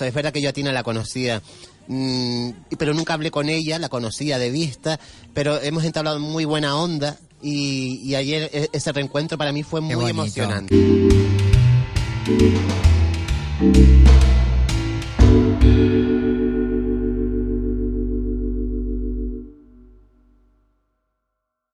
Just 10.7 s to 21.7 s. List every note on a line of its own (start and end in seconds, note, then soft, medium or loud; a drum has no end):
10.70 11.09 F#2 medium
10.70 11.08 A3 medium
10.70 11.08 C4 medium
10.70 11.08 D4 medium
10.70 11.08 E4 medium
10.70 11.09 G4 medium
11.10 11.52 G2 medium
11.10 kick soft
11.10 hi-hat pedal soft
11.10 ride medium
11.39 ride soft
11.53 11.80 B2 medium
11.53 kick soft
11.53 ride medium
11.83 muted upright bass stroke soft
11.95 12.38 A2 medium
11.95 kick soft
11.95 hi-hat pedal soft
11.95 ride medium
12.25 12.39 A3 medium
12.25 12.39 B3 medium
12.25 12.39 D4 medium
12.25 12.40 F#4 medium
12.25 12.40 A4 medium
12.25 ride soft
12.39 12.82 F#2 medium
12.39 kick soft
12.39 ride medium
12.54 snare soft
12.69 snare soft
12.69 ride soft
12.84 13.27 E2 medium
12.84 kick soft
12.84 hi-hat pedal soft
12.84 ride medium
13.14 ride soft
13.28 13.73 D2 medium
13.28 kick soft
13.28 ride medium
13.59 13.73 G3 medium
13.59 13.74 C4 medium
13.59 13.73 D4 medium
13.59 13.74 E4 medium
13.59 13.74 A4 medium
13.74 14.20 C2 medium
13.74 kick soft
13.74 hi-hat pedal medium
13.74 ride medium
14.06 snare medium
14.06 ride soft
14.21 14.68 B1 medium
14.21 kick soft
14.21 ride medium
14.69 15.00 A1 medium
14.69 kick soft
14.69 hi-hat pedal medium
14.69 ride medium
15.02 muted upright bass stroke soft
15.02 ride soft
15.19 15.38 G1 medium
15.19 15.39 B3 medium
15.19 15.40 D4 medium
15.19 15.41 F#4 medium
15.19 15.41 A4 medium
15.19 kick soft
15.19 snare medium
15.61 19.27 G1 medium
15.61 19.31 B3 medium
15.61 19.31 D4 medium
15.61 19.33 F#4 soft
15.61 19.34 A4 medium
15.61 kick soft
15.61 crash medium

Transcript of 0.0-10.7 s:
Es verdad que yo a Tina la conocía, mm, pero nunca hablé con ella, la conocía de vista, pero hemos entablado muy buena onda. Y, y ayer e- ese reencuentro para mí fue muy Qué bonito, emocionante.